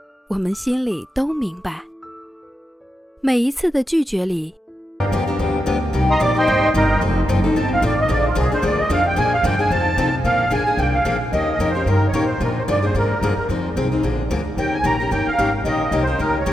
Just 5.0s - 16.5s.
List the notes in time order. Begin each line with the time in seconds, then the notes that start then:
Already playing: G2
5.12 F2 D3 F3 B3 D4 G4
5.27 B3 D4 G4
5.39 D#2 D3 F3 B3 D4 G4
5.66 D2 D3 F3 B3 D4 G4
5.93 C2 C3 G3 A#3 D#4 G4
6.10 D#5 A#5 C6 D#6
6.20 A#1 C3 G3 A#3 D#4 G4 D5 D6
6.35 A#3 D#4 G4 C5 D#5 G5 C6
6.47 G#1 C3 G3 A#3 D#4 G4
6.74 G1 C3 G3 A#3 D#4 G4 A#4 D#5 G5 A#5
7.01 F1 F3 C4 D#4 A4
7.28 F#1 F3 C4 D#4 A4
7.44 C4 D#4 A4
7.55 G1 F3 C4 D#4 A4 A5
7.73 F5
7.82 A1 F3 C4 D#4 A4
7.86 D5
8.01 D#5
8.08 A#1 D3 F3 A#3 D4 G#4 D5
8.27 F4
8.35 C2 D3 F3 A#3 D4 G#4
8.52 A#3 D4 G#4 C5, muted upright bass stroke
8.62 D2 D3 F3 A#3 D4 G#4 D5
8.80 D#5
8.90 F2 D3 F3 A#3 D4 G#4 F5
9.07 G5
9.16 A#2 D3 F3 A#3 D4 G#4 G#5
9.34 F5
9.43 G2 D3 F3 A#3 D4 G#4 G5
9.59 A#3 D4 G#4 G#5
9.70 F2 F3 C4 D#4 A4 A5
9.97 C3 F3 C4 D#4 A4
10.24 A#2 D3 F3 A#3 D4 G#4 F5
10.50 A#1 D3 F3 A#3 D4 G#4 G#5
10.67 A#3 D4 G#4
10.77 C2 D3 F3 A#3 D4 G#4 G5
10.94 F5
11.05 A#1 D3 F3 A#3 D4 G#4
11.32 D#2 D#3 A#3 C#4 G4 A#4 D#5
11.52 D#5
11.59 F2 D#3 A#3 C#4 G4 A#4
11.71 C5
11.75 C#4 G4 A#4
11.86 G2 D#3 A#3 C#4 G4 A#4
12.07 C#5
12.13 A#2 D#3 A#3 C#4 G4 A#4
12.26 C5
12.40 A#2 D3 F3 A#3 D4 G#4 A#4
12.58 C5
12.68 G2 D3 F3 A#3 D4 G#4 D5
12.83 A#3 D4 G#4 C5
12.95 G#2 D3 F3 A#3 D4 G#4 A#4
13.21 G2 D3 F3 A#3 D4 G#4
13.37 muted upright bass stroke
13.49 F2 F3 C4 D#4 G#4
13.76 C2 F3 C4 D#4 G#4
13.92 C4 D#4 G#4
14.03 A#1 D3 F3 A#3 D4 G#4
14.30 D2 D3 F3 A#3 D4 G#4
14.57 D#2 D#3 A#3 C#4 G4 A#4 G5
14.74 G#5
14.84 A#1 D#3 A#3 C#4 G4 A#4 A#5
15.00 C#4 G4 A#4
15.11 G1 D#3 A#3 C#4 G4 A#4 G5
15.27 F5, muted upright bass stroke
15.38 G#1 D#3 A#3 C#4 G4 A#4
15.65 A#1 D#3 A#3 C#4 G4 A#4 D#5
15.83 D#5
15.91 C2 D#3 A#3 C#4 G4 A#4
16.03 C5
16.07 C#4 G4 A#4
16.19 C#2 D#3 A#3 C#4 G4 A#4
16.39 C#5
16.46 D#2 D#3 A#3 C#4 G4 A#4